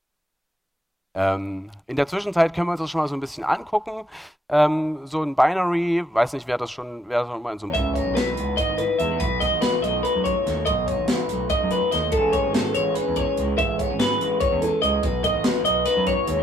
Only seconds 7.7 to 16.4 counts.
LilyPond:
<<
  \new Staff \with { instrumentName = "Clean electric guitar" } { \time 7/8 \key b \mixolydian \tempo 4 = 144 e''8 cis''8 b'4 dis''8 b'8 e''8 | b'8 dis''8 b'8 dis''8 b'8 cis''4 | dis''8 cis''8 b'4 dis''8 b'8 dis''8 | a'8 cis''8 a'8 cis''8 b'8 cis''4 |
e''8 cis''8 b'4 cis''8 a'8 dis''8 | b'8 dis''8 b'8 dis''8 b'8 cis''4 | }
  \new Staff \with { instrumentName = "Clean electric guitar" } { \clef bass \time 7/8 \key b \mixolydian << { r8 dis'4 b8 dis'4 gis16 b16 | r8 dis'4 a8 dis'4 a8 | r8 dis'4 a8 dis'4 a8 | <e gis cis' gis'>8 cis'4 gis8 cis'4 gis8~ |
gis8 b16 cis'8. gis8 b16 cis'8. gis8 | r8 dis'4 b8 dis'4 gis16 b16 | } \\ { <cis e>4 e4. e4 | b,4 fis4. fis4 | b,4 fis4. fis4 | r4 e4. e4~ |
e4 e4. e4 | b,4 fis4. fis4 | } >> }
  \new Staff \with { instrumentName = "Fingered electric bass" } { \clef bass \time 7/8 \key b \mixolydian cis,8. b,,8. cis,8 r16 gis,,8 r16 e,8 | b,,8. a,,8. b,,8 r16 fis,8 r16 dis,8 | b,,8. a,,8. b,,8 r16 fis,8 r16 dis,8 | a,,8. gis,,8. a,,8 r16 e,8 r16 cis,8 |
a,,8. gis,,8. a,,8 r16 e,8 r16 cis,8 | b,,8. a,,8. b,,8 r16 fis,8 r16 dis,8 | }
  \new DrumStaff \with { instrumentName = "Drums" } \drummode { \time 7/8 <hh bd>8 <hh bd>8 <hh sn>8 hh8 <hh bd>8 hh8 hh8 | <hh bd>8 <hh bd sn>8 <hh sn>8 hh8 hh8 <hh bd>8 <hh sn>8 | <hh bd>8 <hh bd>8 <hh sn>8 hh8 <hh bd>8 hh8 <hh sn>8 | <hh bd>8 <hh bd>8 <hh sn>8 hh8 hh8 <hh bd>8 hh8 |
<hh bd>8 <hh bd>8 <hh sn>8 hh8 <hh bd>8 hh8 hh8 | <hh bd>8 <hh bd>8 <hh sn>8 hh8 hh8 <hh bd>8 hh8 | }
>>